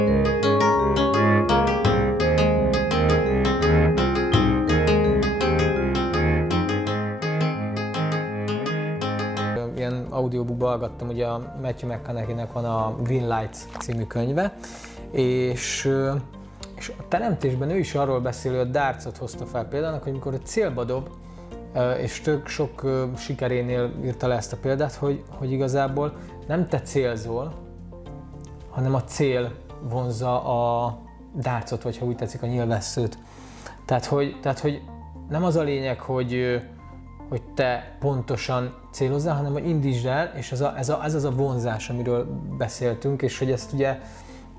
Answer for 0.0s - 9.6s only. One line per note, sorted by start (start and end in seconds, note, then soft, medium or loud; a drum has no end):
0.00 1.90 G#3 medium
0.00 0.42 C#4 medium
0.00 0.25 G#4 medium
0.07 0.39 C#2 medium
0.07 0.44 A#4 medium
0.25 1.13 G#4 medium
0.43 0.75 G#2 medium
0.43 0.96 C#4 medium
0.43 0.71 G#4 medium
0.60 2.44 A#4 medium
0.60 frame drum soft
0.72 0.79 G#4 medium
0.78 1.10 C#2 medium
0.78 1.16 G4 medium
0.96 1.91 C#4 medium
0.96 frame drum soft
1.14 1.46 G#2 medium
1.14 1.51 F4 medium
1.14 1.73 G#4 medium
1.32 frame drum soft
1.49 1.81 C#2 medium
1.49 4.28 A#3 medium
1.49 1.83 G#4 medium
1.67 2.26 G4 medium
1.67 frame drum soft
1.84 2.16 C2 medium
1.84 2.90 C4 medium
1.84 2.22 G#4 medium
1.84 frame drum medium
2.20 2.36 D#2 medium
2.20 2.73 G#4 medium
2.20 2.88 C5 medium
2.20 frame drum soft
2.38 4.86 G#3 medium
2.56 2.88 C2 medium
2.73 3.09 G#4 medium
2.90 3.23 D#2 medium
2.90 3.44 C4 medium
2.90 3.28 A#4 medium
3.09 3.62 G#4 medium
3.09 frame drum soft
3.26 3.58 C2 medium
3.26 3.59 G#4 medium
3.44 3.97 C4 medium
3.44 frame drum soft
3.61 3.94 D#2 loud
3.61 3.98 G#4 medium
3.61 4.15 G#4 medium
3.80 frame drum soft
3.96 4.29 C2 medium
3.96 4.33 C4 medium
3.96 4.34 F4 medium
4.15 4.69 G#4 medium
4.32 4.65 C2 medium
4.32 5.40 C4 medium
4.32 4.69 D#4 medium
4.32 frame drum medium
4.68 4.85 D#2 medium
4.68 5.22 G#4 medium
4.68 5.05 A#4 medium
4.68 frame drum soft
4.87 6.92 G#3 medium
5.04 5.37 C2 medium
5.04 5.42 G#4 medium
5.23 5.58 G#4 medium
5.23 frame drum soft
5.40 5.73 D#2 medium
5.40 5.95 C4 medium
5.40 5.78 G4 medium
5.59 6.13 G#4 medium
5.59 frame drum soft
5.76 6.09 C2 medium
5.76 6.52 F4 medium
5.76 frame drum soft
5.95 6.50 C4 medium
5.95 frame drum soft
6.13 6.46 D#2 medium
6.13 6.68 G#4 medium
6.32 frame drum soft
6.50 6.67 F2 medium
6.50 6.86 C4 medium
6.50 6.84 D#4 medium
6.68 6.85 G2 medium
6.68 7.22 G#4 medium
6.86 7.19 G#2 medium
6.86 7.40 C4 medium
7.22 7.54 D#3 medium
7.22 7.76 G#4 medium
7.41 7.94 C4 medium
7.58 7.74 G#2 medium
7.76 8.11 G#4 medium
7.94 8.26 D#3 medium
7.94 9.01 C4 medium
8.12 8.66 G#4 medium
8.29 8.66 G#2 medium
8.48 9.56 G#3 medium
8.65 8.97 D#3 medium
8.65 9.19 G#4 medium
9.01 9.33 G#2 medium
9.01 9.36 C4 medium
9.19 9.56 G#4 medium
9.36 9.56 G#2 medium
9.36 9.56 C4 medium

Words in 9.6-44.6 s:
ilyen audiobookba hallgattam, ugye a Matthew mcconaughey van a Green Lights című könyve, és és a teremtésben ő is arról beszél, hogy a dárcot hozta fel például, hogy amikor a célba dob, és tök sok sikerénél írta le ezt a példát, hogy, hogy igazából nem te célzol, hanem a cél vonza a dárcot, vagy ha úgy tetszik, a nyilvesszőt. Tehát hogy, tehát, hogy nem az a lényeg, hogy, hogy te pontosan célozzál, hanem hogy indítsd el, és ez, a, ez, a, ez az a vonzás, amiről beszéltünk, és hogy ezt ugye